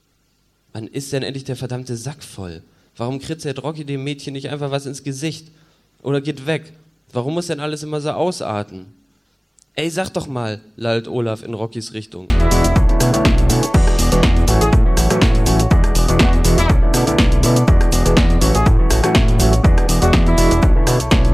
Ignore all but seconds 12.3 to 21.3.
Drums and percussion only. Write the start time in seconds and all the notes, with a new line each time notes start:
12.40 closed hi-hat, shaker
12.51 open hi-hat, shaker
12.64 closed hi-hat, shaker
12.76 kick, shaker
12.89 closed hi-hat
13.00 cross-stick, open hi-hat, shaker
13.14 closed hi-hat, shaker
13.25 kick, snare, shaker
13.38 closed hi-hat, shaker
13.50 open hi-hat, shaker
13.63 closed hi-hat, shaker
13.74 kick, crash, shaker
13.87 cross-stick, closed hi-hat, shaker
13.99 open hi-hat, shaker
14.12 closed hi-hat, shaker
14.23 kick, snare, shaker
14.36 closed hi-hat, shaker
14.48 open hi-hat, shaker
14.61 closed hi-hat, shaker
14.73 kick, shaker
14.97 cross-stick, open hi-hat, shaker
15.10 cross-stick, closed hi-hat, shaker
15.22 kick, snare, shaker
15.35 closed hi-hat, shaker
15.46 open hi-hat, shaker
15.60 closed hi-hat, shaker
15.71 kick, shaker
15.84 cross-stick, closed hi-hat, shaker
15.95 open hi-hat, shaker
16.08 closed hi-hat, shaker
16.19 kick, snare, shaker
16.33 closed hi-hat, shaker
16.45 open hi-hat, shaker
16.58 closed hi-hat, shaker
16.69 kick, shaker
16.94 cross-stick, open hi-hat, shaker
17.07 closed hi-hat, shaker
17.18 kick, snare, shaker
17.32 closed hi-hat, shaker
17.43 open hi-hat, shaker
17.56 closed hi-hat, shaker
17.68 kick, shaker
17.81 cross-stick, closed hi-hat, shaker
17.92 open hi-hat, shaker
18.05 closed hi-hat, shaker
18.17 kick, snare, shaker
18.30 closed hi-hat, shaker
18.41 open hi-hat, shaker
18.54 closed hi-hat, shaker
18.66 kick, shaker
18.90 cross-stick, open hi-hat, shaker
19.04 cross-stick, closed hi-hat, shaker
19.15 kick, snare, shaker
19.28 closed hi-hat, shaker
19.39 open hi-hat, shaker
19.53 closed hi-hat, shaker
19.64 kick, shaker
19.77 cross-stick, closed hi-hat, shaker
19.89 open hi-hat, shaker
20.02 closed hi-hat, shaker
20.13 kick, snare, shaker
20.26 closed hi-hat, shaker
20.38 open hi-hat, shaker
20.51 closed hi-hat, shaker
20.62 kick, shaker
20.87 cross-stick, open hi-hat, shaker
21.00 closed hi-hat, shaker
21.11 kick, snare, shaker
21.25 closed hi-hat, shaker